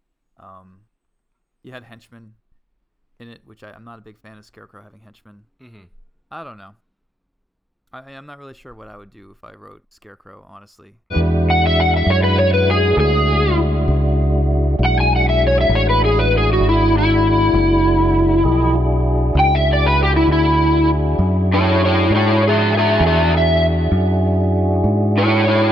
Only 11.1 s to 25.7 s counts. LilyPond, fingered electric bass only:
\new Staff \with { instrumentName = "Fingered electric bass" } { \clef bass \time 12/8 \key e \mixolydian \tempo 4. = 66 e,4. fis,4. d,4. cis,4. | b,,4. a,,4. gis,,4. fis,,4. | b,,4. cis,4. d,4. fis,4. | gis,4. e,4. fis,4. gis,4. | }